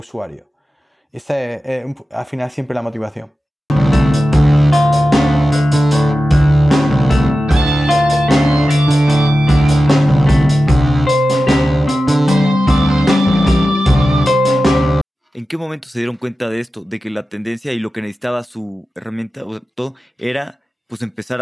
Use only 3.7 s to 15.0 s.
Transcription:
Already playing: D2 A2 D3 A3 F4 D6
3.76 C2
3.93 A3, kick, closed hi-hat
4.14 closed hi-hat
4.32 D2, kick, closed hi-hat
4.72 F4, closed hi-hat
4.93 closed hi-hat
5.12 D2 A3, snare, closed hi-hat
5.52 D3, closed hi-hat
5.72 D3, closed hi-hat
5.91 A2, closed hi-hat
6.31 D2 D3, kick, closed hi-hat
6.70 A2, snare, closed hi-hat
6.90 C2
7.10 A3, kick, closed hi-hat
7.48 D2 A5, kick, closed hi-hat
7.89 F4, closed hi-hat
8.10 closed hi-hat
8.28 D2 A3 C6, snare, closed hi-hat
8.68 D3 D6, closed hi-hat
8.88 D3, closed hi-hat
9.08 A2 D6, closed hi-hat
9.48 D2 D3, kick, closed hi-hat
9.69 closed hi-hat
9.87 A2, snare, closed hi-hat
10.08 C2
10.26 A3, kick, closed hi-hat
10.49 closed hi-hat
10.67 D2 C3, kick, closed hi-hat
11.07 C5, closed hi-hat
11.30 snare, closed hi-hat
11.47 D2 G4, snare, closed hi-hat
11.88 C4, closed hi-hat
12.08 D3, closed hi-hat
12.28 G3 C5, closed hi-hat
12.67 D2 C4 D5, kick, closed hi-hat
12.89 C5
13.07 G3 D5, snare, closed hi-hat
13.27 A1
13.47 G4 D5, kick, closed hi-hat
13.86 D2 C3, kick, closed hi-hat
14.26 C5, closed hi-hat
14.45 snare, closed hi-hat
14.65 D2 G4, snare, closed hi-hat

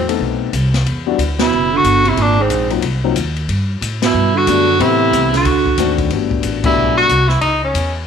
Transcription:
Already playing: E2
0.09 A3 B3 C4 D#4 A4, ride
0.20 B1, kick
0.53 C2, kick, hi-hat pedal, ride
0.74 snare, ride
0.86 E2, kick, ride
1.06 G3 B3 D4 E4 F#4
1.18 D2, kick, hi-hat pedal, ride
1.39 B2 E4, snare, ride
1.52 F#1
1.73 D3 F#4
1.84 G1, kick, hi-hat pedal, ride
2.05 C3 E4, ride
2.17 G#1 A#2, kick, ride
2.22 D4
2.39 G#2 C4
2.50 A#1, kick, hi-hat pedal, ride
2.70 F#3 A#3 C4 D#4 F4, ride
2.82 C2, kick, ride
3.04 F#3 A#3 C4 D#4 F4
3.16 D#2, kick, hi-hat pedal, ride
3.36 ride
3.48 G2, kick, ride
3.81 A2, kick, hi-hat pedal, ride
4.02 B2 E4, snare, ride
4.14 G2
4.34 D3 F#4
4.47 F#2 G3 A3 B3 D4 F#4, kick, hi-hat pedal, ride
4.79 A2 C3 E3 A3 B3 C4 E4 G4, kick, ride
5.13 C2, kick, hi-hat pedal, ride
5.32 D3, snare, ride
5.37 F#4
5.45 D2, kick, ride
5.66 kick
5.78 D#2 D#3 A3 C4 D4 F#4, kick, hi-hat pedal, ride
5.98 kick, ride
6.10 G1 G3 A3 B3 D4 F#4, kick, ride
6.31 kick
6.43 A1, kick, hi-hat pedal, ride
6.64 G3 A3 B3 D4 E4 F#4, kick, crash
6.76 B1
6.97 F#4
7.09 C2, kick, hi-hat pedal, ride
7.29 E4, snare
7.41 C#2 D#4, kick, ride
7.64 C#4
7.74 E2, kick, hi-hat pedal, ride

